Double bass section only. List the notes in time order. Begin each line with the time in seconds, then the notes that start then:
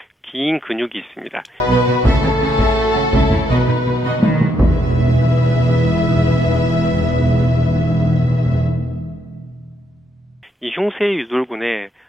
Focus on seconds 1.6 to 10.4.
1.68 B1
2.05 C#2
2.41 C#2
3.13 C#2
3.50 B1
3.86 B1
4.23 B1
4.60 E1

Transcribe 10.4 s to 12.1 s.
이 흉쇄 유돌근에